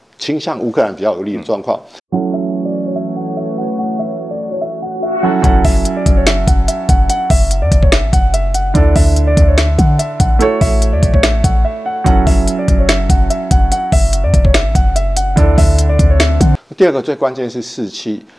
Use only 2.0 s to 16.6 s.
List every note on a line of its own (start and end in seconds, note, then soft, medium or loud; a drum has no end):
2.12 5.41 E3 medium
2.12 5.19 F#3 medium
2.12 5.41 A3 medium
2.12 5.19 C#4 medium
2.12 5.20 E4 medium
2.12 5.41 F#4 medium
2.12 5.20 A4 medium
2.12 5.41 C#5 medium
2.12 2.31 F#5 medium
2.34 2.63 E5 medium
2.65 2.83 D5 medium
2.86 2.95 C#5 medium
2.96 3.14 E5 medium
3.16 3.34 F#5 medium
3.37 3.55 E5 medium
3.58 3.76 F#5 medium
3.78 3.97 F#5 medium
3.78 swell medium
3.99 4.29 E5 medium
4.31 4.49 D5 medium
4.52 4.60 C#5 medium
4.61 4.80 E5 medium
4.82 5.00 F#5 medium
5.03 5.21 E5 medium
5.23 5.41 F#3 medium
5.23 5.42 C#4 soft
5.23 5.43 E4 soft
5.23 5.44 A4 medium
5.23 5.41 F#5 medium
5.42 5.64 F#1 loud
5.42 8.70 F#3 medium
5.42 8.71 C#4 medium
5.42 8.71 E4 medium
5.42 8.72 A4 medium
5.42 5.62 F#5 medium
5.42 kick loud
5.42 closed hi-hat medium
5.65 5.85 F#1 loud
5.65 5.94 E5 medium
5.65 kick loud
5.65 open hi-hat medium
5.85 closed hi-hat medium
5.97 6.15 D5 medium
6.06 6.46 F#1 loud
6.06 kick medium
6.06 closed hi-hat medium
6.17 6.25 C#5 medium
6.27 6.45 E5 medium
6.27 finger snap medium
6.27 snare loud
6.27 closed hi-hat medium
6.47 6.67 F#1 loud
6.47 6.66 F#5 medium
6.47 kick medium
6.47 closed hi-hat medium
6.68 6.86 E5 medium
6.68 closed hi-hat medium
6.89 7.09 F#1 loud
6.89 7.07 F#5 medium
6.89 kick medium
6.89 closed hi-hat medium
7.10 7.28 F#5 medium
7.10 closed hi-hat medium
7.30 7.63 F#1 loud
7.30 7.60 E5 medium
7.30 kick medium
7.30 open hi-hat medium
7.51 closed hi-hat medium
7.62 7.71 F#2 loud
7.62 7.80 D5 medium
7.72 8.05 F#1 loud
7.72 kick medium
7.72 closed hi-hat medium
7.82 7.91 C#5 medium
7.82 kick medium
7.92 8.11 E5 medium
7.92 finger snap medium
7.92 snare loud
7.92 closed hi-hat medium
8.03 8.12 A1 loud
8.13 8.73 F#1 loud
8.13 8.31 F#5 medium
8.13 kick medium
8.13 closed hi-hat medium
8.34 8.52 E5 medium
8.34 closed hi-hat medium
8.54 8.73 F#5 medium
8.54 closed hi-hat medium
8.74 8.95 D2 loud
8.74 10.37 D3 medium
8.74 10.37 D4 medium
8.74 10.38 E4 medium
8.74 10.38 A4 medium
8.74 8.93 D5 medium
8.74 kick loud
8.74 closed hi-hat medium
8.96 9.35 D2 loud
8.96 9.26 E5 medium
8.96 kick loud
8.96 open hi-hat medium
9.16 closed hi-hat medium
9.27 9.46 D5 medium
9.37 9.77 D2 loud
9.37 kick medium
9.37 closed hi-hat medium
9.48 9.57 C#5 medium
9.58 9.76 E5 medium
9.58 finger snap medium
9.58 snare loud
9.58 closed hi-hat medium
9.78 9.98 D3 loud
9.78 9.97 F#5 medium
9.78 kick medium
9.78 closed hi-hat medium
9.99 10.17 E5 medium
9.99 closed hi-hat medium
10.20 10.40 A1 loud
10.20 10.38 F#5 medium
10.20 kick loud
10.20 closed hi-hat medium
10.39 12.02 A3 medium
10.39 12.03 E4 medium
10.39 12.03 F#4 medium
10.39 10.59 A4 medium
10.39 12.04 C#5 medium
10.39 closed hi-hat medium
10.61 10.95 A1 loud
10.61 10.91 E5 medium
10.61 kick loud
10.61 open hi-hat medium
10.82 closed hi-hat medium
10.93 11.02 E2 loud
10.93 11.11 D5 medium
11.03 11.42 A1 loud
11.03 kick medium
11.03 closed hi-hat medium
11.14 11.22 C#5 medium
11.14 kick medium
11.23 11.41 E5 medium
11.23 finger snap medium
11.23 snare loud
11.23 closed hi-hat medium
11.44 11.64 A1 loud
11.44 11.62 F#5 medium
11.44 kick medium
11.44 closed hi-hat medium
11.65 11.83 E5 medium
11.86 12.04 F#5 medium
12.04 12.26 F#1 loud
12.04 15.32 F#3 medium
12.04 15.33 C#4 medium
12.04 15.33 E4 medium
12.04 15.34 A4 medium
12.04 12.24 F#5 medium
12.04 kick loud
12.04 closed hi-hat medium
12.27 12.47 F#1 loud
12.27 12.56 E5 medium
12.27 kick medium
12.27 open hi-hat medium
12.48 closed hi-hat medium
12.59 12.77 D5 medium
12.68 13.08 F#1 loud
12.68 kick medium
12.68 closed hi-hat medium
12.79 12.88 C#5 medium
12.89 13.07 E5 medium
12.89 finger snap medium
12.89 snare loud
12.89 closed hi-hat medium
13.10 13.29 F#1 loud
13.10 13.28 F#5 medium
13.10 kick medium
13.10 closed hi-hat medium
13.30 13.48 E5 medium
13.30 closed hi-hat medium
13.51 13.71 F#1 loud
13.51 13.69 F#5 medium
13.51 kick medium
13.51 closed hi-hat medium
13.72 13.90 F#5 medium
13.72 closed hi-hat medium
13.92 14.25 F#1 loud
13.92 14.22 E5 medium
13.92 kick medium
13.92 open hi-hat medium
14.13 closed hi-hat medium
14.24 14.33 F#2 loud
14.24 14.42 D5 medium
14.34 14.67 F#1 loud
14.34 kick medium
14.34 closed hi-hat medium
14.45 14.53 C#5 medium
14.45 kick medium
14.54 14.73 E5 medium
14.54 finger snap medium
14.54 snare loud
14.54 closed hi-hat medium
14.65 14.75 A1 loud
14.75 15.35 F#1 loud
14.75 14.93 F#5 medium
14.75 kick medium
14.75 closed hi-hat medium
14.96 15.14 E5 medium
14.96 closed hi-hat medium
15.17 15.35 F#5 medium
15.17 closed hi-hat medium
15.36 15.57 D2 loud
15.36 16.55 D3 medium
15.36 16.55 D4 medium
15.36 16.55 E4 medium
15.36 16.55 A4 medium
15.36 15.55 D5 medium
15.36 kick loud
15.36 closed hi-hat medium
15.36 swell medium
15.58 15.98 D2 loud
15.58 15.88 E5 medium
15.58 kick medium
15.58 open hi-hat medium
15.79 closed hi-hat medium
15.89 16.08 D5 medium
15.99 16.39 D2 loud
15.99 kick medium
15.99 closed hi-hat medium
16.10 16.19 C#5 medium
16.20 16.38 E5 medium
16.20 finger snap medium
16.20 snare loud
16.20 closed hi-hat medium
16.40 16.55 D3 loud
16.40 16.55 F#5 medium
16.40 kick medium
16.40 closed hi-hat medium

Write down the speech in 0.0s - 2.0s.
倾向乌克兰比较有利的状况。